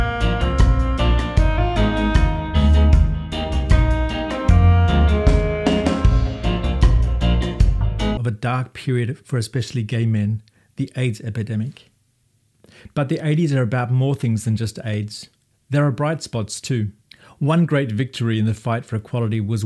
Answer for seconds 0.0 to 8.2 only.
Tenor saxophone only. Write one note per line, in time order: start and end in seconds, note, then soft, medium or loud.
0.00 0.43 A#3 medium
0.42 0.98 C4 loud
0.99 1.39 D4 loud
1.38 1.59 D#4 loud
1.58 1.78 F4 loud
1.77 2.54 D#4 loud
3.72 4.33 D#4 loud
4.31 4.49 C4 medium
4.50 5.10 A#3 medium
5.08 5.88 G#3 medium
5.86 6.25 C4 medium